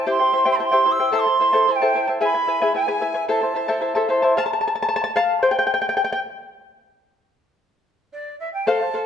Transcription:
0.07 charango E4 G4 C5 E5 G5, quena C6
0.20 charango E4 C5 G5
0.33 charango E4 C5 E5 G5
0.45 charango E4 G4 C5 E5 G5
0.50 quena C6
0.55 charango E5, quena A5
0.60 charango E4 C5 G5
0.65 quena C6
0.72 charango E4 G4 C5 E5 G5
0.85 charango E4 C5 E5 G5
0.91 quena E6
1.00 charango E4 C5 G5
1.12 charango E4 A4 C5 E5 A5
1.19 quena C6
1.27 charango E4 C5 A5
1.40 charango E4 C5 E5 A5
1.53 charango E4 A4 C5 E5 A5
1.68 charango E4 C5 E5 A5, quena G#5
1.75 quena G5
1.82 charango E4 A4 C5 E5 A5
1.94 charango E4 C5 E5 A5
2.07 charango E4 C5 A5
2.21 charango E4 G#4 B4 E5 G#5, quena B5
2.34 charango E4 B4 G#5
2.47 charango E4 B4 E5 G#5
2.62 charango E4 G#4 B4 E5 G#5
2.74 charango E4 B4 E5 G#5, quena G#5
2.88 charango E4 G#4 B4 E5 G#5
3.01 charango E4 B4 E5 G#5
3.14 charango E4 B4 G#5
3.28 charango E4 A4 C5 E5 A5, quena A5
3.41 charango E4 C5 A5
3.55 charango E4 C5 E5 A5
3.68 charango E4 A4 C5 E5 A5
3.81 charango E4 C5 E5 A5
3.95 charango E4 A4 C5 E5 A5
4.09 charango E4 C5 E5 A5
4.22 charango E4 C5 A5
4.37 charango F5 A5
4.46 charango A5
4.53 charango A5
4.61 charango A5
4.68 charango A5
4.75 charango A5
4.83 charango A5
4.89 charango A5
4.96 charango A5
5.04 charango A5
5.16 charango F5 A5
5.43 charango C5 G5
5.51 charango G5
5.59 charango G5
5.67 charango G5
5.74 charango G5
5.82 charango G5
5.89 charango G5
5.97 charango G5
6.04 charango G5
6.13 charango G5
8.12 quena D5
8.39 quena E5
8.53 quena G5
8.66 charango A4 C5 F5, quena A5
8.81 charango C5 F5
8.94 charango A4 C5 F5

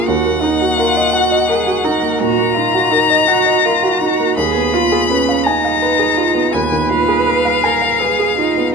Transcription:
0.06 grand piano D#2, cello F#4, violin F#5
0.26 grand piano A#3
0.42 cello D#4, grand piano D#4
0.61 grand piano F#4
0.78 cello F4, grand piano A#4
0.97 grand piano D#5
1.13 cello F#4, grand piano F#5
1.31 grand piano D#5
1.48 cello G#4, grand piano A#4
1.67 grand piano F#4
1.84 grand piano D#4, cello A#4
2.02 grand piano A#3
2.19 grand piano A#2, cello F#4, violin A#5
2.38 grand piano A#3
2.55 grand piano D#4, cello F4
2.74 grand piano F#4
2.91 cello D#4, grand piano A#4
3.10 grand piano D#5
3.27 cello F#4, grand piano F#5
3.46 grand piano D#5
3.65 cello F4, grand piano A#4
3.83 grand piano F#4
4.01 grand piano D#4, cello F#4
4.20 grand piano A#3
4.37 grand piano D#2, cello G#4, violin B5
4.54 grand piano B3
4.73 cello F4, grand piano F4
4.92 grand piano G#4
5.10 cello C#4, grand piano B4
5.29 grand piano F5
5.44 cello D#4, grand piano G#5, violin A#5
5.65 grand piano F5
5.82 grand piano B4
5.99 grand piano G#4
6.17 grand piano F4
6.34 grand piano B3
6.52 grand piano D#2, cello B4, violin G#5
6.71 grand piano D#3
6.89 grand piano F4, violin F5
7.08 grand piano G#4
7.26 grand piano B4
7.45 grand piano F5
7.64 cello A#4, grand piano G#5
7.82 grand piano F5
8.00 cello G#4, grand piano B4
8.19 grand piano G#4
8.38 cello D#4, grand piano F4
8.57 grand piano B3

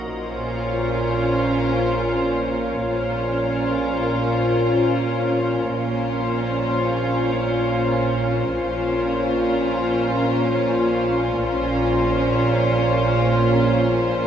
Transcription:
0.01 double bass section A#1, cello section A#2, ambient pad C#4 F4 A#4, viola section C#4, violin section F4 C5
2.88 double bass section A#1, cello section A#2, viola section C#4, ambient pad C#4 F4 A#4, violin section F4 C5
5.73 double bass section A#1, cello section A#2, ambient pad C#4 F4 A#4, viola section C#4, violin section F4 C5
8.59 double bass section A#1, cello section A#2, ambient pad C#4 F4 A#4, viola section C#4, violin section F4 C5
11.44 double bass section A#1, cello section A#2, viola section C#4, ambient pad C#4 F4 A#4, violin section F4 C5

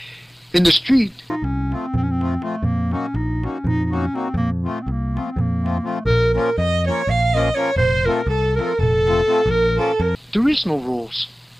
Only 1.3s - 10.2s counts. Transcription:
Already playing: clarinet D#4
1.42 picked electric bass C2, clarinet C#4, darbuka tek
1.70 accordion F3 A3 C4 F4, darbuka tek
1.74 clarinet C4
1.84 darbuka tek
1.94 picked electric bass F2, clarinet C4, darbuka dum
2.03 clarinet C#4
2.08 clarinet C4, darbuka tek
2.20 accordion F3 A3 C4 F4, darbuka tek
2.41 accordion F3 A3 C4 F4, clarinet A3, darbuka tek
2.63 picked electric bass F2, clarinet A#3, darbuka dum
2.77 darbuka tek
2.91 accordion F#3 A#3 D#4 F#4, clarinet C#4, darbuka tek
3.14 picked electric bass A#1, clarinet D#4, darbuka tek
3.42 accordion F#3 A#3 D#4 F#4, clarinet C#4, darbuka tek
3.56 darbuka tek
3.64 picked electric bass F2, clarinet D#4, darbuka dum
3.81 clarinet D#4, darbuka tek
3.90 accordion F#3 A#3 D#4 F#4, darbuka tek
3.94 clarinet C#4
4.14 accordion F#3 A#3 D#4 F#4, clarinet C4, darbuka tek
4.34 picked electric bass F2, clarinet A#3, darbuka dum
4.52 darbuka tek
4.63 accordion F3 A3 C4 F4, clarinet A3, darbuka tek
4.82 clarinet C4
4.86 picked electric bass C2, darbuka tek
4.91 clarinet A#3
5.03 darbuka tek
5.13 accordion F3 A3 C4 F4, darbuka tek
5.19 clarinet C4
5.24 clarinet A#3
5.29 clarinet C4
5.36 picked electric bass F2, darbuka dum
5.41 clarinet A#3
5.53 darbuka tek
5.62 accordion F3 A3 C4 F4, darbuka tek
5.77 darbuka tek
5.83 accordion F3 A3 C4 F4, clarinet A3
5.87 darbuka tek
5.99 darbuka tek
6.05 picked electric bass A#1, clarinet A#4, violin A#4
6.10 darbuka dum
6.34 accordion F3 A#3 C#4 F4 A#4, clarinet A#4, violin A#4, darbuka tek
6.58 picked electric bass F2, clarinet D#5, violin D#5, darbuka tek
6.87 accordion F3 A#3 C#4 F4 A#4, clarinet C#5, violin C#5, darbuka tek
6.98 darbuka tek
7.07 picked electric bass A#1, clarinet F5, darbuka dum
7.11 violin F5
7.34 accordion F3 A#3 C#4 F4 A#4, clarinet D#5, violin D#5, darbuka tek
7.54 accordion F3 A#3 C#4 F4 A#4, clarinet C#5, violin C#5, darbuka tek
7.76 picked electric bass F1, clarinet C5, violin C5, darbuka dum
8.06 accordion F3 A3 C4 F4 A4, clarinet A#4, violin A#4, darbuka tek
8.26 picked electric bass C2, violin A4, clarinet A4, darbuka tek
8.56 accordion F3 A3 C4 F4, clarinet A#4, violin A#4, darbuka tek
8.60 accordion A4
8.72 darbuka tek
8.79 picked electric bass F1, clarinet A4, violin A4, darbuka dum
9.07 accordion F3 A3 C4 F4 A4, darbuka tek
9.27 accordion F3 A3 C4 F4 A4, darbuka tek
9.46 picked electric bass A#1, violin A#4
9.50 clarinet A#4, darbuka dum
9.77 accordion F3 A#3 C#4 F4 A#4, violin A4, clarinet A4, darbuka tek
10.00 picked electric bass F2, clarinet A#4, violin A#4, darbuka tek

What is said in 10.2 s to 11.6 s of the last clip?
there is no rules.